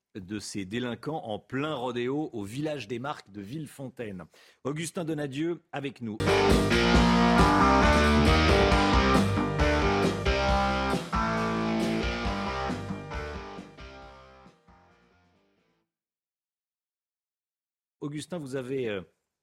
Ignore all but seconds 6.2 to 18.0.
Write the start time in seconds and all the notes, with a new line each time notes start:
Already playing: D4 G4 A#4
6.27 G1 G2 D3 G3, tambourine
6.39 tambourine
6.49 G1 G2 D3, kick, snare, open hi-hat, tambourine
6.71 A#1 A#2 F3 A#3 F4 A#4, tambourine
6.85 tambourine
6.94 kick, snare, open hi-hat, tambourine
7.07 tambourine
7.28 tambourine
7.37 G1 G2 D3 G3 D4 G4 A#4, kick, snare, open hi-hat, tambourine
7.60 C2 C3 G3 C4, tambourine
7.82 D2 D3 A3 D4 A4 D5, kick, snare, tambourine
7.93 snare, tambourine
8.04 tambourine
8.14 high tom, tambourine
8.24 D#2 D#3 A#3 D#4 G4 A#4 D5, kick, mid tom, tambourine
8.48 G1 G2 D3 G3, floor tom, tambourine
8.60 floor tom, tambourine
8.70 G1 G2 D3 G3 G4 A#4 D5, kick, crash
8.93 C2 C3 G3 C4, kick
9.14 G1 G2 D3, snare, open hi-hat, tambourine
9.36 G1 G2 D3
9.59 D2 D3 A3 D4, kick, open hi-hat
9.82 G1 G2 D3 G3, kick
10.03 G1 G2 D3, snare, open hi-hat, tambourine
10.26 C2 C3 G3 C4 G4 C5 G5, kick
10.49 kick, open hi-hat
10.90 muted overdriven electric guitar stroke, snare, open hi-hat, tambourine
11.13 A1 A2 E3 A3 A4 E5 A5, kick
11.37 open hi-hat
11.55 A#5
11.64 A5
11.79 G5, snare, open hi-hat, tambourine
12.01 A#1 A#2 F3 A#3 A#4 D5 G5, kick
12.09 F5
12.24 G1 G2 D3 G3, kick, open hi-hat
12.46 C2 C3 G3 C4
12.68 G2 D3, snare, open hi-hat
12.89 G1 G2 D3
13.11 D2 D3 A3 D4, kick
13.15 open hi-hat
13.33 G1 G2 D3 G3, kick
13.56 G1 G2 D3, snare, open hi-hat
13.78 C2 C3 G3 C4 G4 C5 G5, kick
14.02 kick, open hi-hat
14.43 A#4 D5 G5, muted overdriven electric guitar stroke, snare, open hi-hat
14.68 F1 F2 C3 F3, kick
14.89 A#1 A#2 F3 A#3, snare
15.01 snare
15.11 F2 F3 C4 F4
15.24 snare
15.33 G2 D3 G3, snare
15.55 A1 A2 E3 A3, snare
15.68 snare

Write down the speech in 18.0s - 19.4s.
Augustin, vous avez, euh,